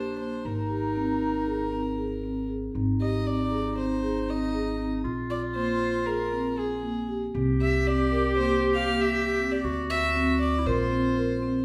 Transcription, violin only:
Already playing: C5
0.19 C5
0.46 A#4
3.01 D#5
3.27 D5
3.78 C5
4.30 D#5
5.30 D5
5.55 C5
6.06 A#4
6.58 G#4
7.61 E5
7.87 D5
8.37 C5
8.74 F5
9.01 E5
9.52 D5
9.90 E5
10.42 D5
10.66 C5

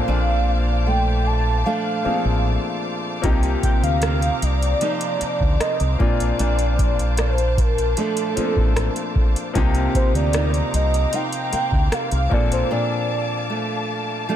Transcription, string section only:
Already playing: C5 F5 A5 D6
3.23 C5 A#5
6.00 A5
9.55 F5 A#5 D6
12.31 A5

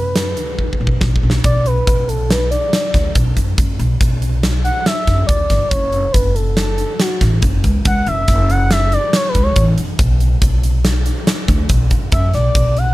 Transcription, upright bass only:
Already playing: F#2
0.38 D2
0.81 B1
1.01 B1
1.23 B1
1.44 B1
1.87 B1
2.94 D2
3.15 B1
3.37 F#2
3.58 F#2
3.79 B1
4.01 B1
5.07 F#2
5.29 D2
5.50 G1
5.71 F#1
6.14 F#1
7.21 A1
7.43 F#1
7.64 C#2
7.86 C#2
8.07 F#1
8.28 F#1
9.35 C#2
9.56 A1
9.99 B1
10.42 B1
11.48 D2
11.70 B1
11.91 F#2
12.12 F#2
12.34 B1
12.55 B1

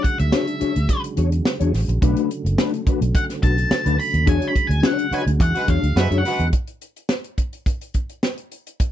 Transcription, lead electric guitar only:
0.03 F#5
0.20 E5
3.15 F#5
3.43 A5
4.00 B5
4.29 G#5
4.48 B5
4.67 G#5
4.86 F#5
5.14 G#5
5.42 F#5
5.70 F5
5.99 E5
6.18 F#5

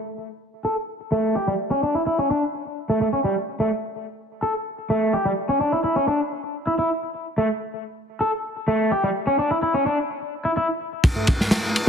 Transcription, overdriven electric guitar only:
0.65 A4
1.12 A3
1.35 G4
1.48 G3
1.71 C#4
1.83 D4
1.95 E4
2.07 E4
2.19 C#4
2.30 D4
2.90 A3
3.01 A3
3.13 C#4
3.24 G3
3.60 A3
4.42 A4
4.90 A3
5.13 G4
5.25 G3
5.49 C#4
5.61 D4
5.72 E4
5.84 E4
5.96 C#4
6.08 D4
6.67 E4
6.79 E4
7.38 A3
8.21 A4
8.68 A3
8.92 G4
9.04 G3
9.27 C#4
9.39 D4
9.51 E4
9.63 E4
9.74 C#4
9.86 D4
10.45 E4
10.57 E4
11.16 A3

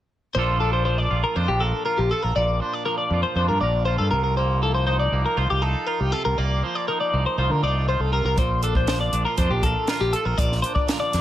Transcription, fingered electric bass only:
0.36 A#1
1.11 A#1
1.36 F2
1.49 A#1
1.99 A#1
2.24 A#1
2.36 A#1
3.10 F2
3.35 F2
3.49 G2
3.61 A#1
4.00 G2
4.11 C2
5.12 C2
5.37 C2
5.51 C2
6.00 C2
6.26 C2
6.38 C2
7.13 C2
7.38 C2
7.50 D3
7.63 C2
8.00 C2
8.25 C2
8.38 A#1
9.13 A#1
9.38 F2
9.50 A#1
10.01 A#1
10.25 A#1
10.38 A#1
11.14 F2

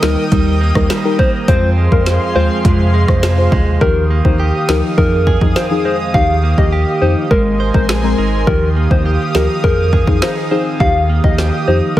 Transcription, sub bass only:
0.03 D2
0.32 D#2
0.75 D#2
1.48 F2
1.92 F2
2.36 D#2
2.65 F2
3.08 F2
3.52 D#2
3.81 D#2
4.25 D#2
4.69 D2
4.98 F2
5.41 F2
6.14 D#2
6.58 D#2
7.02 F2
7.31 G#1
7.74 A#1
8.18 G#1
8.47 D#2
8.91 D#2
9.35 D2
9.64 F2
10.07 F2
10.80 D#2
11.24 D#2
11.68 F2

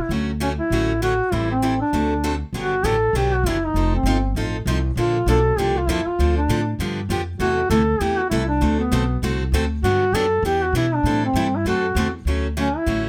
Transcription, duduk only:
0.01 E4
0.42 C#4
0.60 E4
1.03 F#4
1.33 E4
1.51 C4
1.81 D4
2.55 F#4
2.86 A4
3.17 G4
3.35 F#4
3.47 E4
3.66 D#4
3.95 C4
4.99 F4
5.29 A4
5.58 G4
5.77 F4
5.89 E4
6.07 F4
6.37 D4
7.41 F#4
7.70 A4
8.01 G4
8.19 F#4
8.30 E4
8.48 D4
8.79 B3
9.84 F#4
10.15 A4
10.46 G4
10.63 F#4
10.77 E4
10.95 D4
11.26 C4
11.56 E4
11.68 F#4
12.59 C#4
12.77 E4

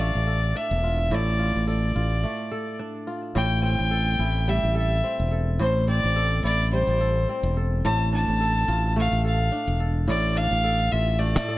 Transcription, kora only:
Already playing: A2 C4 F4 A4
0.00 A3
0.28 A4
0.55 D4
0.84 F4
1.11 A2 A4
1.39 F4
1.67 A4
1.96 F4
2.24 A3
2.51 A4
2.79 D4
3.07 F4
3.35 A2
3.63 C4
3.91 A4
4.19 E4
4.48 G3
4.75 A4
5.04 C4
5.31 A4
5.59 A2
5.88 C4
6.16 A4
6.44 E4
6.73 G3
7.01 A4
7.29 C4
7.57 A4
7.85 A2
8.13 D4
8.40 A4
8.68 F4
8.96 A3
9.25 A4
9.52 D4
9.80 A4
10.08 A2
10.36 D4
10.64 A4
10.92 F4
11.19 A3
11.48 A4

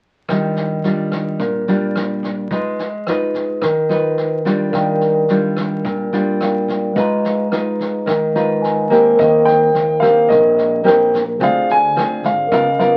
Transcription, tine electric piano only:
4.70 A#4 D5 F5
4.75 G5
6.40 A#4 D5 F5 G5
6.94 G#3 B4 D#5
6.98 F5 A#5
8.34 G#3 B4 D#5 F5 A#5
8.62 G#5
8.91 D#5
9.16 A#4 C5 F5
9.21 G5
11.38 G#4 C5
11.42 D5 F5
12.47 A#4
12.51 D#5 F5

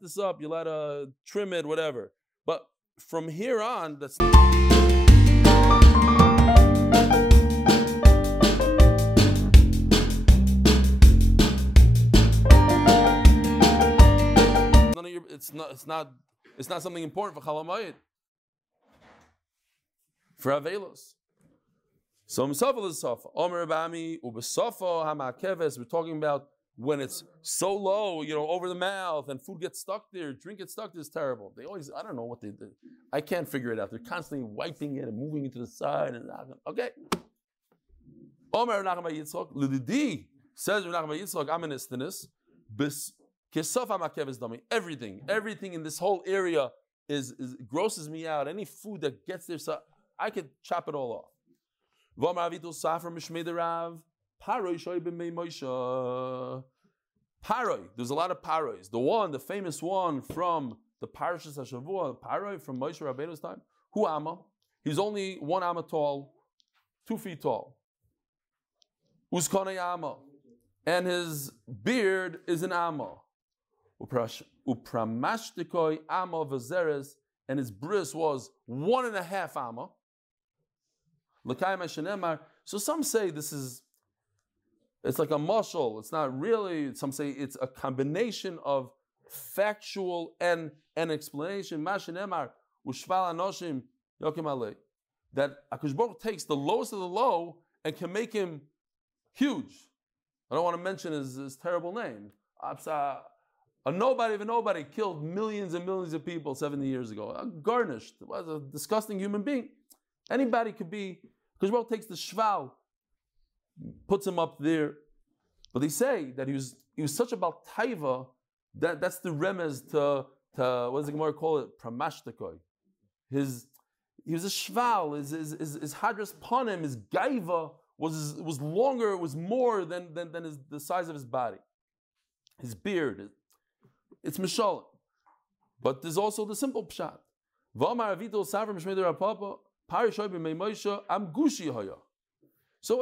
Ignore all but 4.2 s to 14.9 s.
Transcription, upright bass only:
4.34 C2
5.08 G1
5.82 D2
6.57 G1
7.31 D2
8.05 G1
8.80 A1
9.16 G1
9.54 F1
10.28 C2
11.02 F1
11.39 C2
11.76 A#1
12.14 A1
12.50 G1
13.25 D2
13.99 G1
14.74 D2

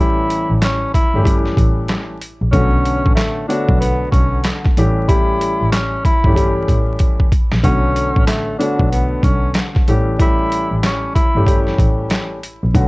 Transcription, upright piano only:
Already playing: E3 G3 A3 C#4 G4
1.15 E3 G3 A3 C#4 G4
1.23 E3 G3 A3 C#4 G4
2.53 D3 A3 B3 C#4 F#4
3.49 D3 A3 B3 F#4 C#5
4.77 E3 G3 A3 C#4 G4
5.07 E3 G3 A3 C#4 G4
6.25 E3 G3 A3 C#4 G4
6.34 E3 G3 A3 C#4 G4
7.63 D3 A3 B3 C#4 F#4
8.59 D3 A3 B3 F#4 C#5
9.88 E3 G3 A3 C#4 G4
10.18 E3 G3 A3 C#4 G4
11.36 E3 G3 A3 C#4 G4
11.45 E3 G3 A3 C#4 G4
12.74 D3 A3 B3 C#4 F#4

